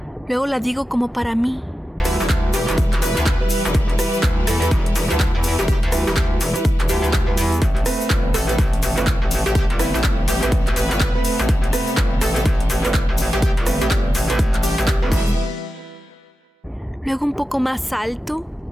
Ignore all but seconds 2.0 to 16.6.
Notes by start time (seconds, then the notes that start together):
Already playing: D2 E3 E4 G4 B4
2.05 G3 E4 B4, cross-stick, open hi-hat, shaker
2.20 E1 E4, shaker
2.29 D2 G3 E4 E5, kick, clap, closed hi-hat, shaker
2.53 E1 G4, open hi-hat, shaker
2.68 E1 G3 E4 B4, closed hi-hat, shaker
2.78 kick, closed hi-hat, shaker
2.93 clap, closed hi-hat
3.02 E1 B4, open hi-hat, shaker
3.17 D2, closed hi-hat, shaker
3.26 kick, clap, closed hi-hat, shaker
3.41 G3 E4 B4
3.50 open hi-hat, shaker
3.65 E1, closed hi-hat, shaker
3.74 E1, kick, closed hi-hat, shaker
3.89 closed hi-hat
3.99 G3 E4 B4, cross-stick, open hi-hat, shaker
4.14 shaker
4.23 D2 G3 E4, kick, clap, closed hi-hat, shaker
4.47 E2 A4, cross-stick, open hi-hat, shaker
4.62 G3 E4 A4 B4, closed hi-hat, shaker
4.71 E1, kick, closed hi-hat, shaker
4.86 closed hi-hat
4.96 E1, open hi-hat, shaker
5.10 D2 G3 E4 B4, closed hi-hat, shaker
5.20 kick, clap, closed hi-hat, shaker
5.35 E2
5.44 open hi-hat, shaker
5.59 E1 G4, closed hi-hat, shaker
5.68 G4, kick, closed hi-hat, shaker
5.83 D2, closed hi-hat
5.92 G3 E4 B4, cross-stick, open hi-hat, shaker
6.07 E1 G4, shaker
6.16 D2 G3 E4 G4 E5, kick, clap, closed hi-hat, shaker
6.41 E1, open hi-hat, shaker
6.55 G3 E4 B4, closed hi-hat, shaker
6.65 kick, closed hi-hat, shaker
6.80 E1, clap, closed hi-hat
6.89 D2 G3 E4 G4 B4, open hi-hat, shaker
7.04 G3 E4 B4, closed hi-hat, shaker
7.13 kick, clap, closed hi-hat, shaker
7.28 G3 E4 B4
7.37 E2, open hi-hat, shaker
7.52 closed hi-hat, shaker
7.62 A1 C3 A3 B3, kick, closed hi-hat, shaker
7.77 closed hi-hat
7.86 A3 C4 B4, cross-stick, open hi-hat, shaker
8.01 shaker
8.10 G1 C4 B4, kick, clap, closed hi-hat, shaker
8.34 A1 A4, cross-stick, open hi-hat, shaker
8.49 A3 C4 A4 B4, closed hi-hat, shaker
8.58 A1, kick, closed hi-hat, shaker
8.73 closed hi-hat
8.83 A1, open hi-hat, shaker
8.97 G1 A3 C4 B4, closed hi-hat, shaker
9.07 kick, clap, closed hi-hat, shaker
9.22 A1
9.31 open hi-hat, shaker
9.46 A1 G4, closed hi-hat, shaker
9.55 G4, kick, closed hi-hat, shaker
9.70 G1, closed hi-hat
9.79 A3 C4 E4 B4, cross-stick, open hi-hat, shaker
9.94 A1 E4, shaker
10.04 G1 D5, kick, clap, closed hi-hat, shaker
10.28 A1 G4, open hi-hat, shaker
10.43 A1 A3 C4 B4, closed hi-hat, shaker
10.52 kick, closed hi-hat, shaker
10.67 clap, closed hi-hat
10.76 A1 B4, open hi-hat, shaker
10.91 G1, closed hi-hat, shaker
11.00 kick, clap, closed hi-hat, shaker
11.15 A3 C4 B4
11.25 open hi-hat, shaker
11.39 A1, closed hi-hat, shaker
11.49 A1 G3, kick, closed hi-hat, shaker
11.64 closed hi-hat
11.73 A3 C4 B4, cross-stick, open hi-hat, shaker
11.87 shaker
11.97 G1 C4 B4, kick, clap, closed hi-hat, shaker
12.21 A1 A4, cross-stick, open hi-hat, shaker
12.36 A3 C4 A4 B4, closed hi-hat, shaker
12.45 A1, kick, closed hi-hat, shaker
12.60 closed hi-hat
12.70 A1, open hi-hat, shaker
12.85 G1 A3 C4 B4, closed hi-hat, shaker
12.94 kick, clap, closed hi-hat, shaker
13.09 A1
13.18 open hi-hat, shaker
13.33 A1 G4, closed hi-hat, shaker
13.42 G4, kick, closed hi-hat, shaker
13.57 G1, closed hi-hat
13.66 A3 C4 B4, cross-stick, open hi-hat, shaker
13.81 A1 G4, closed hi-hat, shaker
13.90 G1 G4 D5, kick, clap, closed hi-hat, shaker
14.15 A1, open hi-hat, shaker
14.30 A1 A3 C4 B4, closed hi-hat, shaker
14.39 kick, closed hi-hat, shaker
14.54 clap, closed hi-hat
14.63 G4, open hi-hat, shaker
14.78 A1, closed hi-hat, shaker
14.87 kick, clap, closed hi-hat, shaker
15.02 G1 A3 C4 B4
15.11 E1 E3 G3 B3 E4 G4 B4 E5, kick, crash, shaker
15.27 shaker